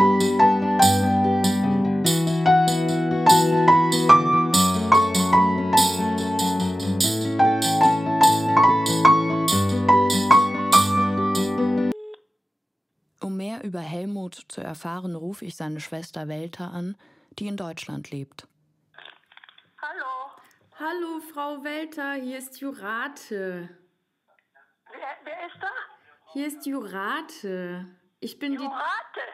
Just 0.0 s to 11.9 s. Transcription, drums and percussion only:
0.20 tambourine medium
0.82 tambourine loud
1.44 tambourine medium
2.06 tambourine loud
2.27 tambourine soft
2.68 tambourine medium
2.88 tambourine soft
3.29 tambourine loud
3.92 tambourine medium
4.54 tambourine loud
4.74 tambourine soft
4.94 tambourine soft
5.14 tambourine medium
5.77 tambourine loud
6.18 tambourine soft
6.39 tambourine medium
6.60 tambourine soft
6.80 tambourine soft
7.00 tambourine loud
7.21 tambourine soft
7.62 tambourine medium
7.83 tambourine soft
8.23 tambourine loud
8.86 tambourine medium
9.48 tambourine loud
9.69 tambourine soft
10.10 tambourine medium
10.31 tambourine soft
10.72 tambourine loud
11.35 tambourine medium

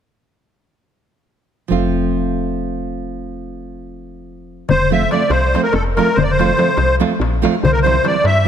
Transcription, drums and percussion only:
4.69 darbuka dum medium
5.02 darbuka tek soft
5.11 darbuka tek medium
5.31 darbuka tek medium
5.44 darbuka tek soft
5.55 darbuka tek medium
5.73 darbuka tek medium
5.86 darbuka tek soft
5.97 darbuka tek medium
6.08 darbuka tek soft
6.18 darbuka dum medium
6.39 darbuka tek medium
6.50 darbuka tek soft
6.59 darbuka tek medium
6.77 darbuka tek medium
6.90 darbuka tek soft
7.02 darbuka tek medium
7.21 darbuka tek medium
7.33 darbuka tek soft
7.45 darbuka tek medium
7.55 darbuka tek soft
7.65 darbuka dum medium
7.86 darbuka tek medium
7.97 darbuka tek soft
8.05 darbuka tek medium
8.25 darbuka tek medium
8.36 darbuka tek soft

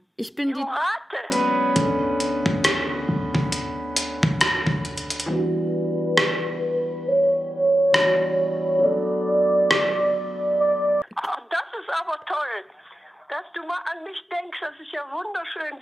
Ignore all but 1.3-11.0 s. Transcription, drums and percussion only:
1.32 closed hi-hat medium
1.76 kick loud
1.76 closed hi-hat medium
2.20 closed hi-hat medium
2.46 kick medium
2.64 cross-stick loud
2.64 closed hi-hat medium
3.35 kick medium
3.52 closed hi-hat medium
3.96 closed hi-hat medium
4.23 kick loud
4.41 cross-stick loud
4.41 closed hi-hat medium
4.67 kick medium
4.85 closed hi-hat soft
4.97 closed hi-hat soft
5.10 closed hi-hat medium
5.20 closed hi-hat medium
6.18 cross-stick loud
7.94 cross-stick loud
9.71 cross-stick medium

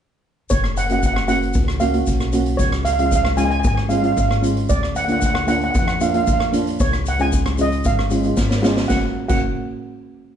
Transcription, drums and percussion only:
0.50 kick loud
0.50 closed hi-hat medium
0.50 shaker medium
0.64 cross-stick medium
0.77 closed hi-hat medium
0.77 shaker medium
0.90 closed hi-hat medium
0.90 shaker soft
1.03 kick medium
1.03 closed hi-hat medium
1.03 shaker medium
1.16 cross-stick medium
1.28 closed hi-hat medium
1.28 shaker medium
1.42 closed hi-hat soft
1.53 kick loud
1.53 closed hi-hat medium
1.53 shaker medium
1.68 cross-stick medium
1.80 closed hi-hat medium
1.80 shaker medium
1.94 closed hi-hat medium
2.06 kick medium
2.06 closed hi-hat medium
2.06 shaker medium
2.20 cross-stick medium
2.20 shaker soft
2.33 closed hi-hat medium
2.33 shaker medium
2.46 closed hi-hat medium
2.59 kick medium
2.59 closed hi-hat medium
2.59 shaker medium
2.72 cross-stick medium
2.85 closed hi-hat medium
2.85 shaker medium
2.99 closed hi-hat medium
2.99 shaker soft
3.12 kick medium
3.12 closed hi-hat medium
3.12 shaker loud
3.25 cross-stick medium
3.37 closed hi-hat medium
3.37 shaker medium
3.51 closed hi-hat soft
3.64 kick loud
3.64 closed hi-hat medium
3.64 shaker medium
3.77 cross-stick medium
3.90 closed hi-hat medium
3.90 shaker medium
4.04 closed hi-hat medium
4.17 kick medium
4.17 closed hi-hat medium
4.17 shaker medium
4.31 cross-stick medium
4.43 closed hi-hat medium
4.43 shaker medium
4.57 closed hi-hat medium
4.69 kick medium
4.69 closed hi-hat medium
4.69 shaker medium
4.83 cross-stick medium
4.96 closed hi-hat medium
4.96 shaker medium
5.08 closed hi-hat medium
5.08 shaker soft
5.21 kick medium
5.21 closed hi-hat medium
5.21 shaker loud
5.35 cross-stick medium
5.48 closed hi-hat medium
5.48 shaker medium
5.61 closed hi-hat soft
5.74 kick loud
5.74 closed hi-hat medium
5.74 shaker medium
5.88 cross-stick medium
6.01 closed hi-hat medium
6.01 shaker medium
6.14 closed hi-hat medium
6.27 kick medium
6.27 closed hi-hat medium
6.27 shaker medium
6.40 cross-stick medium
6.53 closed hi-hat medium
6.53 shaker medium
6.67 closed hi-hat medium
6.80 kick loud
6.80 closed hi-hat medium
6.80 shaker medium
6.93 cross-stick medium
6.93 shaker soft
7.06 closed hi-hat medium
7.06 shaker medium
7.19 closed hi-hat medium
7.19 shaker soft
7.32 kick medium
7.32 closed hi-hat medium
7.32 shaker loud
7.45 cross-stick medium
7.45 shaker soft
7.58 closed hi-hat medium
7.58 shaker medium
7.72 closed hi-hat soft
7.72 shaker soft
7.84 kick loud
7.84 closed hi-hat medium
7.84 shaker medium
7.99 cross-stick medium
8.10 closed hi-hat medium
8.10 shaker medium
8.23 closed hi-hat soft
8.23 shaker soft
8.37 kick medium
8.37 snare medium
8.37 shaker medium
8.50 snare medium
8.50 shaker soft
8.64 snare medium
8.64 shaker medium
8.77 snare medium
8.77 shaker soft
8.89 kick loud
8.89 snare medium
8.89 shaker medium
9.29 kick medium
9.29 crash medium
9.29 shaker medium

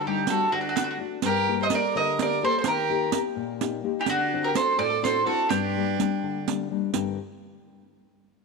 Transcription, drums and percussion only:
0.27 riq medium
0.77 riq medium
1.22 riq medium
1.70 riq medium
2.19 riq medium
2.64 riq medium
3.12 riq medium
3.61 riq medium
4.06 riq medium
4.55 riq medium
5.05 riq medium
5.50 riq medium
6.00 riq medium
6.48 riq medium
6.94 riq medium

